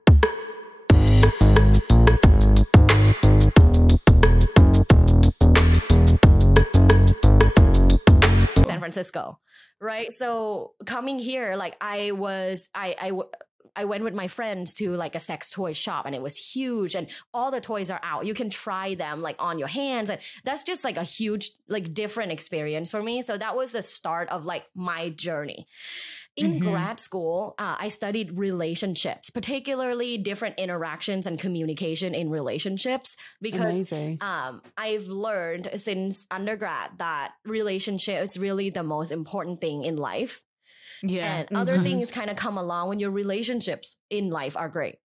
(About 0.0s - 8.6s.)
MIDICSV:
0, 0, Header, 1, 3, 480
1, 0, Start_track
1, 0, Tempo, 666667
1, 646, Time_signature, 4, 2, 24, 8
1, 6220, End_track
2, 0, Start_track
2, 0, Title_t, "Analog synth bass"
2, 0, Program_c, 0, 38
2, 646, Note_on_c, 0, 32, 105
2, 927, Note_off_c, 0, 32, 0
2, 1013, Note_on_c, 0, 32, 101
2, 1283, Note_off_c, 0, 32, 0
2, 1366, Note_on_c, 0, 34, 103
2, 1550, Note_off_c, 0, 34, 0
2, 1609, Note_on_c, 0, 32, 111
2, 1888, Note_off_c, 0, 32, 0
2, 1972, Note_on_c, 0, 32, 98
2, 2242, Note_off_c, 0, 32, 0
2, 2326, Note_on_c, 0, 32, 91
2, 2510, Note_off_c, 0, 32, 0
2, 2566, Note_on_c, 0, 28, 109
2, 2847, Note_off_c, 0, 28, 0
2, 2932, Note_on_c, 0, 28, 90
2, 3202, Note_off_c, 0, 28, 0
2, 3286, Note_on_c, 0, 30, 106
2, 3469, Note_off_c, 0, 30, 0
2, 3528, Note_on_c, 0, 28, 112
2, 3808, Note_off_c, 0, 28, 0
2, 3894, Note_on_c, 0, 28, 94
2, 4163, Note_off_c, 0, 28, 0
2, 4246, Note_on_c, 0, 28, 98
2, 4430, Note_off_c, 0, 28, 0
2, 4486, Note_on_c, 0, 30, 107
2, 4767, Note_off_c, 0, 30, 0
2, 4853, Note_on_c, 0, 30, 99
2, 5123, Note_off_c, 0, 30, 0
2, 5206, Note_on_c, 0, 32, 106
2, 5389, Note_off_c, 0, 32, 0
2, 5448, Note_on_c, 0, 30, 115
2, 5728, Note_off_c, 0, 30, 0
2, 5812, Note_on_c, 0, 30, 94
2, 6082, Note_off_c, 0, 30, 0
2, 6166, Note_on_c, 0, 30, 96
2, 6220, Note_off_c, 0, 30, 0
2, 6220, End_track
3, 0, Start_track
3, 0, Title_t, "Drums"
3, 52, Note_on_c, 9, 36, 98
3, 124, Note_off_c, 9, 36, 0
3, 165, Note_on_c, 9, 37, 92
3, 237, Note_off_c, 9, 37, 0
3, 646, Note_on_c, 9, 36, 115
3, 646, Note_on_c, 9, 49, 101
3, 646, Note_on_c, 9, 82, 78
3, 718, Note_off_c, 9, 36, 0
3, 718, Note_off_c, 9, 49, 0
3, 718, Note_off_c, 9, 82, 0
3, 772, Note_on_c, 9, 82, 56
3, 844, Note_off_c, 9, 82, 0
3, 885, Note_on_c, 9, 42, 76
3, 885, Note_on_c, 9, 82, 58
3, 887, Note_on_c, 9, 37, 97
3, 957, Note_off_c, 9, 42, 0
3, 957, Note_off_c, 9, 82, 0
3, 959, Note_off_c, 9, 37, 0
3, 1013, Note_on_c, 9, 82, 83
3, 1085, Note_off_c, 9, 82, 0
3, 1126, Note_on_c, 9, 37, 93
3, 1126, Note_on_c, 9, 82, 87
3, 1198, Note_off_c, 9, 37, 0
3, 1198, Note_off_c, 9, 82, 0
3, 1253, Note_on_c, 9, 82, 66
3, 1325, Note_off_c, 9, 82, 0
3, 1366, Note_on_c, 9, 42, 70
3, 1366, Note_on_c, 9, 82, 50
3, 1438, Note_off_c, 9, 42, 0
3, 1438, Note_off_c, 9, 82, 0
3, 1493, Note_on_c, 9, 37, 104
3, 1493, Note_on_c, 9, 82, 82
3, 1565, Note_off_c, 9, 37, 0
3, 1565, Note_off_c, 9, 82, 0
3, 1605, Note_on_c, 9, 82, 95
3, 1609, Note_on_c, 9, 36, 98
3, 1677, Note_off_c, 9, 82, 0
3, 1681, Note_off_c, 9, 36, 0
3, 1735, Note_on_c, 9, 82, 64
3, 1807, Note_off_c, 9, 82, 0
3, 1847, Note_on_c, 9, 42, 74
3, 1847, Note_on_c, 9, 82, 56
3, 1919, Note_off_c, 9, 42, 0
3, 1919, Note_off_c, 9, 82, 0
3, 1972, Note_on_c, 9, 36, 102
3, 1975, Note_on_c, 9, 82, 73
3, 2044, Note_off_c, 9, 36, 0
3, 2047, Note_off_c, 9, 82, 0
3, 2085, Note_on_c, 9, 37, 97
3, 2085, Note_on_c, 9, 39, 103
3, 2086, Note_on_c, 9, 82, 76
3, 2157, Note_off_c, 9, 37, 0
3, 2157, Note_off_c, 9, 39, 0
3, 2158, Note_off_c, 9, 82, 0
3, 2214, Note_on_c, 9, 82, 57
3, 2286, Note_off_c, 9, 82, 0
3, 2326, Note_on_c, 9, 42, 74
3, 2326, Note_on_c, 9, 82, 55
3, 2398, Note_off_c, 9, 42, 0
3, 2398, Note_off_c, 9, 82, 0
3, 2454, Note_on_c, 9, 82, 73
3, 2526, Note_off_c, 9, 82, 0
3, 2566, Note_on_c, 9, 36, 120
3, 2566, Note_on_c, 9, 82, 78
3, 2638, Note_off_c, 9, 36, 0
3, 2638, Note_off_c, 9, 82, 0
3, 2693, Note_on_c, 9, 82, 55
3, 2765, Note_off_c, 9, 82, 0
3, 2805, Note_on_c, 9, 42, 79
3, 2805, Note_on_c, 9, 82, 57
3, 2877, Note_off_c, 9, 42, 0
3, 2877, Note_off_c, 9, 82, 0
3, 2932, Note_on_c, 9, 36, 89
3, 2933, Note_on_c, 9, 82, 86
3, 3004, Note_off_c, 9, 36, 0
3, 3005, Note_off_c, 9, 82, 0
3, 3046, Note_on_c, 9, 37, 93
3, 3046, Note_on_c, 9, 82, 86
3, 3118, Note_off_c, 9, 37, 0
3, 3118, Note_off_c, 9, 82, 0
3, 3173, Note_on_c, 9, 82, 64
3, 3245, Note_off_c, 9, 82, 0
3, 3286, Note_on_c, 9, 36, 94
3, 3286, Note_on_c, 9, 42, 69
3, 3286, Note_on_c, 9, 82, 50
3, 3358, Note_off_c, 9, 36, 0
3, 3358, Note_off_c, 9, 42, 0
3, 3358, Note_off_c, 9, 82, 0
3, 3413, Note_on_c, 9, 82, 78
3, 3485, Note_off_c, 9, 82, 0
3, 3525, Note_on_c, 9, 82, 95
3, 3528, Note_on_c, 9, 36, 98
3, 3597, Note_off_c, 9, 82, 0
3, 3600, Note_off_c, 9, 36, 0
3, 3654, Note_on_c, 9, 82, 64
3, 3726, Note_off_c, 9, 82, 0
3, 3767, Note_on_c, 9, 42, 73
3, 3767, Note_on_c, 9, 82, 54
3, 3839, Note_off_c, 9, 42, 0
3, 3839, Note_off_c, 9, 82, 0
3, 3895, Note_on_c, 9, 82, 75
3, 3967, Note_off_c, 9, 82, 0
3, 4005, Note_on_c, 9, 37, 100
3, 4005, Note_on_c, 9, 39, 99
3, 4006, Note_on_c, 9, 82, 72
3, 4077, Note_off_c, 9, 37, 0
3, 4077, Note_off_c, 9, 39, 0
3, 4078, Note_off_c, 9, 82, 0
3, 4134, Note_on_c, 9, 82, 59
3, 4206, Note_off_c, 9, 82, 0
3, 4246, Note_on_c, 9, 42, 76
3, 4246, Note_on_c, 9, 82, 53
3, 4318, Note_off_c, 9, 42, 0
3, 4318, Note_off_c, 9, 82, 0
3, 4373, Note_on_c, 9, 82, 73
3, 4445, Note_off_c, 9, 82, 0
3, 4486, Note_on_c, 9, 36, 116
3, 4486, Note_on_c, 9, 82, 78
3, 4558, Note_off_c, 9, 36, 0
3, 4558, Note_off_c, 9, 82, 0
3, 4612, Note_on_c, 9, 82, 54
3, 4684, Note_off_c, 9, 82, 0
3, 4724, Note_on_c, 9, 42, 81
3, 4724, Note_on_c, 9, 82, 58
3, 4727, Note_on_c, 9, 37, 95
3, 4796, Note_off_c, 9, 42, 0
3, 4796, Note_off_c, 9, 82, 0
3, 4799, Note_off_c, 9, 37, 0
3, 4853, Note_on_c, 9, 82, 87
3, 4925, Note_off_c, 9, 82, 0
3, 4966, Note_on_c, 9, 37, 93
3, 4966, Note_on_c, 9, 82, 86
3, 5038, Note_off_c, 9, 37, 0
3, 5038, Note_off_c, 9, 82, 0
3, 5093, Note_on_c, 9, 82, 63
3, 5165, Note_off_c, 9, 82, 0
3, 5206, Note_on_c, 9, 42, 72
3, 5206, Note_on_c, 9, 82, 51
3, 5278, Note_off_c, 9, 42, 0
3, 5278, Note_off_c, 9, 82, 0
3, 5333, Note_on_c, 9, 37, 103
3, 5333, Note_on_c, 9, 82, 79
3, 5405, Note_off_c, 9, 37, 0
3, 5405, Note_off_c, 9, 82, 0
3, 5445, Note_on_c, 9, 82, 95
3, 5448, Note_on_c, 9, 36, 98
3, 5517, Note_off_c, 9, 82, 0
3, 5520, Note_off_c, 9, 36, 0
3, 5574, Note_on_c, 9, 82, 66
3, 5646, Note_off_c, 9, 82, 0
3, 5687, Note_on_c, 9, 42, 75
3, 5687, Note_on_c, 9, 82, 53
3, 5759, Note_off_c, 9, 42, 0
3, 5759, Note_off_c, 9, 82, 0
3, 5812, Note_on_c, 9, 36, 101
3, 5815, Note_on_c, 9, 82, 72
3, 5884, Note_off_c, 9, 36, 0
3, 5887, Note_off_c, 9, 82, 0
3, 5925, Note_on_c, 9, 37, 97
3, 5925, Note_on_c, 9, 39, 99
3, 5926, Note_on_c, 9, 82, 77
3, 5997, Note_off_c, 9, 37, 0
3, 5997, Note_off_c, 9, 39, 0
3, 5998, Note_off_c, 9, 82, 0
3, 6054, Note_on_c, 9, 82, 59
3, 6126, Note_off_c, 9, 82, 0
3, 6166, Note_on_c, 9, 42, 80
3, 6166, Note_on_c, 9, 82, 56
3, 6220, Note_off_c, 9, 42, 0
3, 6220, Note_off_c, 9, 82, 0
3, 6220, End_track
0, 0, End_of_file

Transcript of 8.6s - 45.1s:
San Francisco, right? So coming here, like I was, I, I, w- I went with my friends to like a sex toy shop and it was huge and all the toys are out. You can try them like on your hands and that's just like a huge, like different experience for me. So that was the start of like my journey. In Mhm. grad school, uh, I studied relationships, particularly different interactions and communication in relationships because um, I've learned since undergrad that relationship is really the most important thing in life. Yeah. And other Mhm. things kind of come along when your relationships in life are great.